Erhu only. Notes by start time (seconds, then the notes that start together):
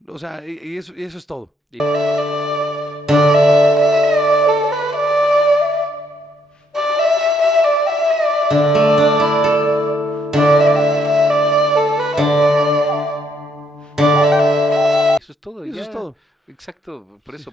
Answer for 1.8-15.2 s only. Already playing: D5
1.94 E5
2.18 D5
3.13 D5
3.34 E5
3.79 E5
4.03 D5
4.49 A4
4.72 B4
4.96 D5
6.76 D5
6.99 E5
7.42 E5
7.64 D5
7.87 E5
8.10 D5
8.55 D5
10.38 D5
10.60 E5
10.67 D5
10.76 E5
11.08 E5
11.30 D5
11.76 A4
11.99 B4
12.14 E5
12.22 D5
14.01 D5
14.24 E5
14.32 G5
14.39 E5
14.71 E5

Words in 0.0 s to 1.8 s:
O sea, y, y eso, y eso es todo. Y